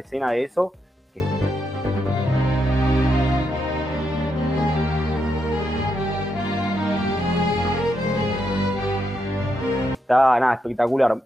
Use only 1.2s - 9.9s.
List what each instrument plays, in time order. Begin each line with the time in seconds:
Already playing: timpani G2, harp G2 C5, violin section A4 A5
1.20 harp C4
1.30 cello section G2, viola section G3 C4
1.41 tuba G1, double bass section G1, cello section G2, viola section C4 D4, harp D4, violin section G4 G5
1.62 harp D5
1.73 cello section G2, viola section G3 C4
1.84 tuba G1, double bass section G1, harp G2, cello section G2, viola section B3 D4
1.95 cello section G2, viola section G3 B3
2.05 tuba G1, double bass section G1, cello section G2, harp C3 D4 D5, viola section D3 G3, violin section F4
2.13 cello section G2, harp G3, viola section G3 B3
2.18 harp D#4
2.22 cello section C3, harp C5
2.27 double bass section C2, timpani C3, viola section C4, violin section D#4 D#5
2.37 violin section C5
2.47 violin section D#5
2.56 violin section C5
2.67 viola section D#4, violin section G4 D#5
2.77 violin section C5
2.87 violin section D#5
2.98 violin section C5
3.07 violin section F4 D#5
3.18 violin section C5
3.29 harp D#3, violin section D#5
3.36 harp G3, violin section C5
3.40 harp D#4
3.45 harp C5
3.49 cello section D#2, double bass section D#2, viola section C4, violin section D#4 D#5
3.60 violin section C5
3.70 violin section D#5
3.81 violin section C5
3.91 viola section G3, violin section D4 D#5
4.03 violin section C5
4.13 violin section D#5
4.25 violin section C5
4.33 violin section C4 D#5
4.47 violin section C5
4.53 harp D#3, violin section G#4 D#5
4.60 harp A#3
4.65 harp D#4, violin section C5
4.69 violin section G4, harp A#4
4.74 viola section A#3, violin section G5
4.85 violin section D#5
4.97 violin section G5
5.06 violin section D#5
5.14 viola section G3, violin section A#4 G5
5.28 violin section D#5
5.36 violin section G5
5.45 violin section D#5
5.53 violin section G#4 G5
5.67 violin section D#5
5.76 harp G2, violin section G5
5.81 harp A#3 D#4
5.87 harp A#4, violin section D#5
5.94 double bass section G1, cello section G2, violin section G4 G5
6.06 violin section D#5
6.17 violin section G5
6.27 violin section D#5
6.35 viola section A#3, violin section F4 G5
6.46 violin section D#5
6.57 violin section G5
6.66 violin section D#5
6.75 viola section A#3, violin section D#4 G5
6.86 violin section D#5
6.94 harp F2, violin section G4 G5
7.02 harp D4, violin section D#5
7.07 harp F4
7.11 cello section F2, harp G#4
7.16 double bass section F1, viola section G#3, violin section G#4
7.38 violin section D5
7.56 double bass section F1, cello section F2, viola section A#3
7.76 violin section A#4 D5
7.96 double bass section F1, cello section F2, viola section G#3, violin section C5
8.17 harp G2, violin section G#4 D5
8.23 harp D4
8.28 harp F4
8.32 double bass section G1, cello section G2, harp G4, violin section B4
8.37 viola section G3, violin section F5
8.58 violin section F5
8.77 double bass section G1, cello section G2, viola section B3, violin section G4
8.97 violin section F5
9.16 double bass section G1, cello section G2, viola section D4
9.37 harp C3, violin section F5
9.43 harp C4
9.48 harp D#4
9.53 harp G4
9.57 double bass section C2, cello section C3, viola section C4, violin section A#4
9.77 harp F2, violin section D#5
9.84 harp D4
9.89 harp F4